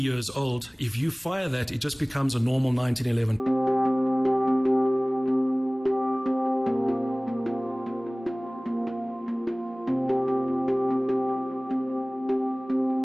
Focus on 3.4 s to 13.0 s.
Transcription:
X:1
M:4/4
L:1/16
Q:"Swing 16ths" 1/4=75
K:Bbmix
V:1 name="Handpan"
C G C2 G C G2 z C2 z G2 C2 | B, F2 B, F2 B,2 F2 B, F2 B, F2 | C G C2 G C G2 z C2 z G2 C2 |]
V:2 name="Handpan" clef=bass
C,16 | B,,16 | C,16 |]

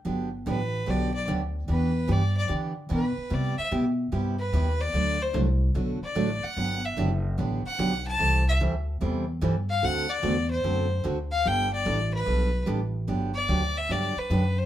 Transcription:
X:1
M:4/4
L:1/8
Q:"Swing" 1/4=147
K:G
V:1 name="Fiddle"
z2 B2 d d z2 | B2 d d z2 B2 | d e z3 B2 d- | d c z3 d2 f- |
f e z3 f2 a- | a e z4 z =f | f d2 c3 z =f | g d2 B3 z2 |
z d2 e d B2 c |]
V:2 name="Steel-string acoustic guitar"
[D,F,B,DG] z [D,F,B,DG] z [D,F,B,DG] z [D,F,B,DG] z | [E,B,DG] z [E,B,DG] z [E,B,DG] z [E,B,DG] z | [C,G,B,EG] z [C,G,B,EG] z [C,G,B,EG] z [C,G,B,EG] z | [D,F,A,DF] z [D,F,A,DF] z [D,F,A,DF] z [D,F,A,DF] z |
[D,F,B,DG] z [D,F,B,DG] z [D,F,B,DG] z [D,F,B,DG] z | [C,E,G,CEA] z [C,E,G,CEA] z [C,E,G,CEA] z [C,E,G,CEA] z | [D,A,CFA] z [D,A,CFA] z [D,A,CFA] z [D,A,CFA] z | [G,B,DA] z [G,B,DA] z [G,B,DA] z [G,B,DA] z |
[D,F,B,DG] z [D,F,B,DG] z [D,F,B,DG] z [D,F,B,DG] z |]
V:3 name="Upright bass" clef=bass
G,,,2 A,,,2 B,,,2 D,,2 | E,,2 G,,2 D,2 B,, z | C, z B,,2 G,,2 _E,,2 | D,,2 C,,2 B,,, z A,,, z |
G,,,2 F,,,2 A,,, z B,,,2 | C,,2 D,,2 E,,2 G,,2 | D,,2 E,,2 F,,2 D,,2 | G,,,2 A,,,2 B,,,2 A,,,2 |
G,,,2 D,,2 G,, z F,,2 |]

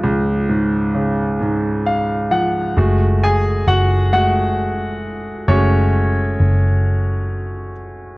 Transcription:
X:1
M:6/8
L:1/8
Q:3/8=44
K:F#m
V:1 name="Grand piano"
z4 ^e f | z [Gg] [Ff] [Ff]3 | [Cc]4- [Cc] z |]
V:2 name="Grand piano" clef=bass
[C,,G,,^E,] G,, C, G,,2 E, | [G,A,F]3 [G,A,] z2 | [G,A,F] z4 z |]
V:3 name="Picked electric bass" clef=bass
z6 | F,,,2 F,,,4 | F,,,2 F,,,4 |]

